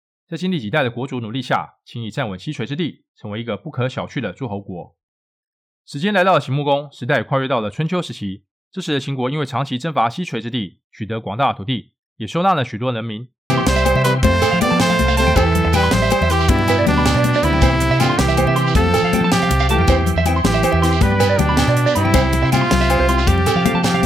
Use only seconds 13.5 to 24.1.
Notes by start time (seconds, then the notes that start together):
Already playing: E3 G4 E5 G5 C6
13.50 G4
13.57 C6, shekere
13.67 C2 G3 C5, snare, closed hi-hat, low conga
13.75 E5, shekere
13.85 C5, closed hi-hat, high conga, low agogo
13.95 C3 E5, low conga
14.04 E3 G3 C4 E4 G4 B4 C6, closed hi-hat, low conga, shekere
14.23 F2 F3 A3 C4 G4 C5 F5 A5, kick, closed hi-hat, high conga
14.42 A4, closed hi-hat, low agogo, shekere
14.51 F3 F5
14.60 F3 A3 B3 C4 G4 D5 G5, closed hi-hat, high conga, low conga
14.70 F3 A5
14.80 A3 C5, snare, closed hi-hat, low agogo, shekere
14.90 F5, low conga
14.99 C2, closed hi-hat, high conga
15.08 F5, shekere
15.17 A3 C4 G4 C5 A5, muted steel-string acoustic guitar stroke, closed hi-hat
15.27 D#2 G5, low conga
15.34 E2 E3 E4 G4 A4 C5 E5 G5 C6, muted steel-string acoustic guitar stroke, kick, closed hi-hat, high conga, low agogo, shekere
15.38 E3
15.46 shekere
15.55 closed hi-hat, low conga
15.65 E2, muted clean electric guitar stroke, low conga
15.73 E3 G3 E4 G4 B4 G5, closed hi-hat, high conga, low agogo, shekere
15.83 C6, shekere
15.91 A1 G3 C5, snare, closed hi-hat, low conga
16.02 E5, shekere
16.10 C5, closed hi-hat, high conga, low agogo
16.21 E2 E5, low conga
16.29 E3 E4 G4 C6, muted steel-string acoustic guitar stroke, snare, closed hi-hat, low conga, shekere
16.40 low conga, shekere
16.48 G2 B2 B3 D4 E4 G4 D5 B5, kick, closed hi-hat, high conga, low conga
16.59 low conga
16.68 B4, closed hi-hat, low agogo, shekere
16.79 D5
16.86 D2 B2 B3 D4 G4 G5, closed hi-hat, high conga, low conga
16.97 B5, shekere
17.06 snare, closed hi-hat, low conga, low agogo, shekere
17.15 B2 D5, low conga
17.24 closed hi-hat, high conga
17.34 D5, shekere
17.43 D2 C3 B3 D4 E4 B5, muted steel-string acoustic guitar stroke, closed hi-hat
17.53 G5, low conga, shekere
17.61 C2 E3 C4 E4 G4 C5 E5 C6, kick, closed hi-hat, high conga, low agogo, shekere
17.80 closed hi-hat, low conga
17.91 C3 E5, shekere
17.99 D3 E3 C4 E4 F4 G4 G5, closed hi-hat, high conga, low agogo, shekere
18.10 C6, shekere
18.18 C2 E3 G4, snare, closed hi-hat, low conga
18.28 E5, shekere
18.37 C5, closed hi-hat, high conga, low agogo
18.46 C3 E5, low conga
18.56 E3 C4 E4 G4 C6, closed hi-hat, low conga, shekere
18.67 shekere
18.75 F2 F3 A3 C4 G4 A4 F5 G5 A5, kick, closed hi-hat, high conga
18.84 low conga
18.94 A4, closed hi-hat, low agogo, shekere
19.03 F3 F5, shekere
19.13 F3 A3 C4 G4 G5, closed hi-hat, high conga, low conga
19.21 F3 A5
19.31 C3 G4, snare, closed hi-hat, low agogo, shekere
19.42 F5, low conga
19.50 C2, closed hi-hat, high conga
19.59 F5, shekere
19.69 E3 F3 A3 G4 A5, closed hi-hat
19.79 F2 G5, low conga
19.88 E2 E3 C4 G4 C5 E5 C6, muted steel-string acoustic guitar stroke, kick, closed hi-hat, high conga, low agogo, shekere
20.06 closed hi-hat, low conga
20.16 E2 E5, shekere
20.26 E3 C4 E4 G5, closed hi-hat, high conga, low agogo
20.35 C6, shekere
20.44 A1 E3 G4, snare, closed hi-hat, low conga
20.53 E5, shekere
20.63 C5, closed hi-hat, high conga, low agogo
20.72 E2 E5, low conga
20.82 E3 C4 E4 G4 C6, snare, closed hi-hat, shekere
20.92 shekere
21.01 G2 G3 B3 D4 G4 B4 D5 B5, kick, closed hi-hat, high conga
21.11 low conga
21.20 B4, closed hi-hat, low agogo, shekere
21.29 D5, shekere
21.38 D2 B2 B3 D4 G4 G5, closed hi-hat, high conga, low conga
21.49 B5
21.57 snare, closed hi-hat, low agogo, shekere
21.68 B2 D5, low conga
21.77 closed hi-hat
21.86 D5, shekere
21.94 G2 C3 B3 D4 E4 G4 B5, closed hi-hat
22.05 G5, low conga
22.14 C2 G3 C4 E4 G4 C5 E5 C6, kick, closed hi-hat, high conga, low agogo, shekere
22.33 closed hi-hat, low conga
22.43 C3 E5, shekere
22.52 C3 G3 C4 E4 F4 G4 G5, closed hi-hat, high conga, low agogo, shekere
22.61 C6, shekere
22.71 C2, snare, closed hi-hat, low conga
22.80 E5, shekere
22.90 C5, closed hi-hat, low agogo
22.99 C2 C5
23.07 G3 C4 E4 G4 C6, closed hi-hat, low conga, shekere
23.18 shekere
23.26 F2 C3 G3 C4 F4 G4 F5 G5 A5, muted steel-string acoustic guitar stroke, kick, closed hi-hat, high conga
23.38 low conga
23.46 A4, closed hi-hat, low agogo, shekere
23.55 F3 F5, shekere
23.64 G3 C4 F4 A4 F5, closed hi-hat, high conga, low conga
23.74 F3 A5
23.84 C3 G4, snare, closed hi-hat, low agogo, shekere
23.93 F5, low conga
24.02 C2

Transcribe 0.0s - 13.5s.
在经历几代的国主努力下，秦已站稳西陲之地，成为一个不可小觑的诸侯国。时间来到了秦穆公时代，跨越到了春秋时期。这时的秦国因为长期征伐西陲之地，取得广大的土地，也收纳了许多人民，